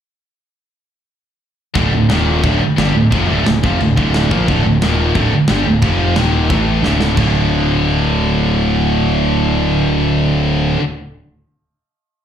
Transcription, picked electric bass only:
1.76 1.91 D1 medium
1.93 2.08 D1 medium
2.11 2.42 D#1 loud
2.44 2.60 D1 medium
2.62 muted picked electric bass stroke soft
2.78 2.94 G1 loud
2.95 3.11 D1 medium
3.12 3.28 F1 medium
3.30 3.45 D1 loud
3.46 3.62 D1 medium
3.63 3.79 F1 medium
3.81 3.96 D1 medium
3.97 4.29 D1 loud
4.31 4.47 A#1 loud
4.48 4.64 D1 medium
4.65 4.81 D1 medium
4.81 5.13 D#1 loud
5.15 5.31 D1 loud
5.32 muted picked electric bass stroke soft
5.50 5.66 G1 medium
5.67 5.82 D1 medium
5.83 6.14 F1 medium
6.17 6.48 D#1 medium
6.50 6.82 A1 loud
6.83 7.15 D1 medium
7.18 10.76 D1 loud

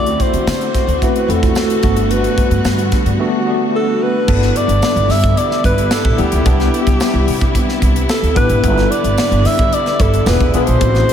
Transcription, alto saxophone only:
0.00 0.23 D5 loud
0.22 1.05 C5 loud
1.04 1.32 B4 medium
1.30 2.13 A4 loud
2.12 2.93 B4 medium
3.76 4.05 A4 loud
4.03 4.58 B4 loud
4.57 5.13 D5 loud
5.11 5.39 E5 loud
5.38 5.65 D5 loud
5.65 5.94 B4 loud
5.92 6.22 A4 loud
6.20 7.83 G4 medium
8.10 8.35 A4 medium
8.37 8.92 B4 loud
8.91 9.48 D5 loud
9.47 9.76 E5 loud
9.74 10.03 D5 loud
10.02 10.31 A4 loud
10.29 10.55 B4 medium
10.56 11.12 C5 loud

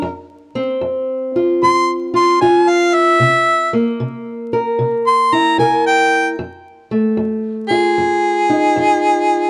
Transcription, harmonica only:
0.00 0.25 A#4 loud
1.63 1.88 C6 loud
2.16 2.40 C6 medium
2.41 2.70 G#5 medium
2.69 2.96 F5 loud
2.94 3.71 E5 loud
5.07 5.36 C6 loud
5.34 5.58 A#5 loud
5.58 5.84 G#5 medium
5.86 6.28 G5 loud
7.68 9.49 G#4 medium

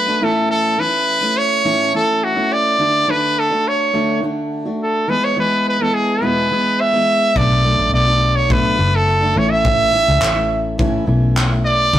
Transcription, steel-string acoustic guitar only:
0.06 0.20 A3 soft
0.06 0.22 D4 soft
0.06 0.21 F#4 soft
0.21 0.78 A2 medium
0.21 0.77 E3 medium
0.21 0.79 A3 medium
0.21 0.79 C#4 medium
0.21 0.79 E4 medium
0.78 1.21 E3 medium
0.78 1.22 A3 soft
0.78 1.21 C#4 medium
0.78 1.20 E4 medium
1.21 1.64 A3 soft
1.21 1.64 C#4 soft
1.21 1.64 E4 soft
1.64 1.93 A2 medium
1.64 1.93 E3 medium
1.64 1.93 A3 medium
1.64 1.93 C#4 medium
1.64 1.94 E4 medium
1.94 2.36 E3 medium
1.94 2.36 A3 medium
1.94 2.35 C#4 medium
1.94 2.34 E4 medium
2.35 2.78 A3 soft
2.35 2.79 C#4 soft
2.35 2.78 E4 soft
2.78 3.06 D3 medium
2.78 3.07 A3 medium
2.78 3.07 D4 medium
2.78 3.08 F#4 medium
3.07 3.50 D3 medium
3.07 3.50 A3 medium
3.07 3.50 D4 medium
3.07 3.49 F#4 medium
3.50 3.92 A3 soft
3.50 3.93 D4 soft
3.50 3.93 F#4 soft
3.93 4.21 D3 medium
3.93 4.22 A3 medium
3.93 4.22 D4 medium
3.93 4.22 F#4 medium
4.22 4.65 D3 medium
4.22 4.65 A3 medium
4.22 4.65 D4 medium
4.22 4.64 F#4 medium
4.65 5.08 A3 soft
4.65 5.08 D4 soft
4.65 5.08 F#4 soft
5.07 5.35 E3 medium
5.07 5.36 G#3 medium
5.07 5.36 B3 medium
5.07 5.37 G#4 medium
5.36 5.79 E3 soft
5.36 5.79 G#3 soft
5.36 5.79 B3 medium
5.36 5.78 G#4 medium
5.79 6.21 E3 soft
5.79 6.21 G#3 soft
5.79 6.21 B3 soft
5.79 6.21 G#4 soft
6.21 6.50 E2 medium
6.21 6.50 B2 medium
6.21 6.49 E3 medium
6.21 6.50 G#3 medium
6.21 6.51 B3 medium
6.21 6.51 G#4 medium
6.50 6.93 E3 soft
6.50 6.93 G#3 medium
6.50 6.92 B3 medium
6.50 6.91 G#4 medium
6.93 7.35 E3 soft
6.93 7.36 G#3 soft
6.93 7.36 B3 soft
6.93 7.36 G#4 soft
7.35 7.62 F#3 medium
7.35 7.64 A3 medium
7.35 7.64 D4 medium
7.35 7.65 F#4 medium
7.64 8.07 F#3 soft
7.64 8.07 A3 medium
7.64 8.06 D4 medium
7.64 8.05 F#4 medium
8.07 8.49 A3 soft
8.07 8.49 D4 soft
8.07 8.49 F#4 soft
8.49 8.78 B2 medium
8.49 8.76 F#3 medium
8.49 8.78 A3 medium
8.49 8.78 D4 medium
8.49 8.79 F#4 medium
8.78 9.21 F#3 soft
8.78 9.22 A3 medium
8.78 9.21 D4 medium
8.78 9.20 F#4 medium
9.21 9.35 A3 soft
9.21 9.36 D4 soft
9.21 9.36 F#4 soft
9.35 9.93 A2 medium
9.35 9.92 E3 medium
9.35 9.94 A3 medium
9.35 9.93 C#4 medium
9.35 9.93 E4 medium
9.93 10.36 E3 soft
9.93 10.36 A3 soft
9.93 10.35 C#4 medium
9.93 10.34 E4 medium
10.35 10.78 A3 soft
10.35 10.78 C#4 soft
10.35 10.78 E4 soft
10.78 11.07 A2 medium
10.78 11.05 E3 medium
10.78 11.06 A3 medium
10.78 11.06 C#4 medium
10.78 11.07 E4 medium
11.06 11.50 E3 medium
11.06 11.50 A3 medium
11.06 11.49 C#4 medium
11.06 11.48 E4 medium
11.49 11.92 A3 soft
11.49 11.93 C#4 soft
11.49 11.93 E4 soft
11.92 11.98 D3 medium
11.92 11.98 A3 medium
11.92 11.98 D4 medium
11.92 11.98 F#4 medium

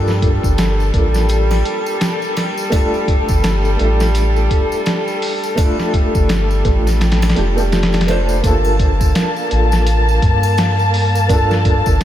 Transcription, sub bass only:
0.00 0.40 G2 medium
0.44 0.91 G1 loud
0.94 1.62 A1 medium
3.29 3.77 G1 loud
3.80 4.48 A1 medium
6.15 6.62 G1 loud
6.65 7.34 A1 medium
7.37 8.41 F1 medium
8.44 9.12 G1 loud
9.51 10.20 A1 medium
10.22 11.82 G2 medium
11.87 12.04 G1 loud

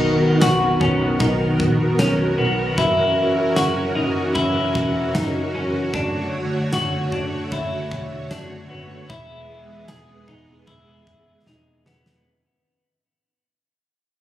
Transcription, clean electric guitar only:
0.00 0.42 D#4 loud
0.42 0.81 F#4 medium
0.81 1.20 C#4 medium
1.21 1.99 D#4 medium
1.99 2.38 C#4 medium
2.38 2.78 B3 medium
2.78 3.56 E4 loud
3.56 3.96 F#4 medium
3.95 4.36 D#4 medium
4.35 5.14 E4 medium
5.15 5.54 D#4 medium
5.55 5.94 C#4 medium
5.95 6.73 D4 medium
6.73 7.13 F#4 medium
7.13 7.52 D4 medium
7.52 8.31 E4 medium
8.31 8.69 D4 medium
8.70 9.10 B3 medium
9.10 9.88 E4 loud
9.88 10.28 G#4 medium
10.28 10.68 D#4 medium
10.67 11.46 E4 medium
11.47 11.86 D#4 medium
11.86 12.26 B3 medium

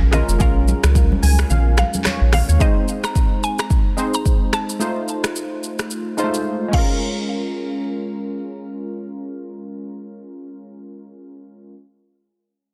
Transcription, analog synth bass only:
0.01 0.22 A#1 medium
0.28 0.37 F1 medium
0.40 0.73 A#1 loud
0.84 1.13 C#2 loud
1.23 1.43 C#2 loud
1.50 1.83 A#1 loud
2.21 2.42 A#1 loud
2.49 2.57 D#2 medium

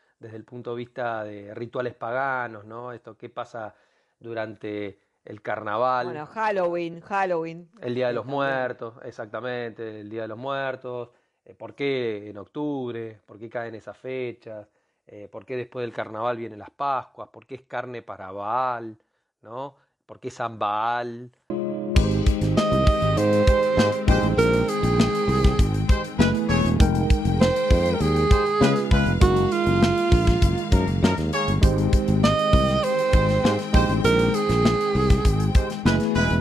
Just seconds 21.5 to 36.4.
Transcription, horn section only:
23.47 23.60 G#3 medium
23.47 23.60 G4 medium
23.47 23.60 C5 medium
23.78 23.87 G#3 medium
23.78 23.87 G4 medium
23.78 23.87 C5 loud
24.08 24.27 G#3 medium
24.08 24.27 G4 medium
24.08 24.27 C5 loud
25.88 26.02 G#3 medium
25.88 26.02 G4 medium
25.88 26.01 C5 medium
26.19 26.29 G#3 medium
26.19 26.29 E4 medium
26.19 26.29 B4 loud
26.49 26.68 A3 loud
26.49 26.68 G#4 loud
26.49 26.68 C#5 loud
28.31 28.44 G#3 medium
28.31 28.44 G4 medium
28.31 28.44 C5 medium
28.61 28.70 G#3 medium
28.61 28.71 F4 medium
28.61 28.71 B4 loud
28.92 29.11 G#3 medium
28.92 29.11 F4 medium
28.92 29.11 B4 loud
30.72 30.85 F3 medium
30.72 30.85 D#4 medium
30.72 30.85 A#4 medium
31.02 31.12 F3 medium
31.02 31.12 D#4 medium
31.02 31.12 A#4 loud
31.32 31.52 A#3 medium
31.32 31.52 G#4 medium
31.32 31.52 C#5 loud
33.13 33.26 G#3 medium
33.13 33.26 G4 medium
33.13 33.26 C5 medium
33.43 33.53 G#3 medium
33.43 33.53 G4 medium
33.43 33.53 C5 medium
33.73 33.93 G#3 loud
33.73 33.93 G4 medium
33.73 33.93 C5 loud
35.54 35.68 G#3 medium
35.54 35.68 G4 medium
35.54 35.68 C5 medium
35.85 35.95 G#3 medium
35.85 35.95 E4 medium
35.85 35.94 B4 loud
36.15 36.35 G#3 medium
36.15 36.35 E4 medium
36.15 36.35 B4 loud

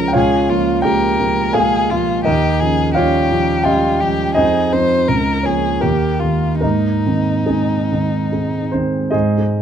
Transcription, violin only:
0.00 0.15 A#4 medium
0.17 0.51 G#4 medium
0.50 0.83 F4 medium
0.84 1.56 A#4 medium
1.55 1.92 G#4 medium
1.90 2.24 F4 soft
2.24 2.61 G4 medium
2.60 2.94 G#4 medium
2.95 3.65 G4 medium
3.64 4.02 F4 medium
4.00 4.34 G4 soft
4.35 4.74 G#4 soft
4.73 5.10 C5 medium
5.08 5.47 A#4 medium
5.46 5.83 G#4 soft
5.81 6.21 G4 soft
6.20 6.61 F4 soft
6.61 8.68 D#4 soft

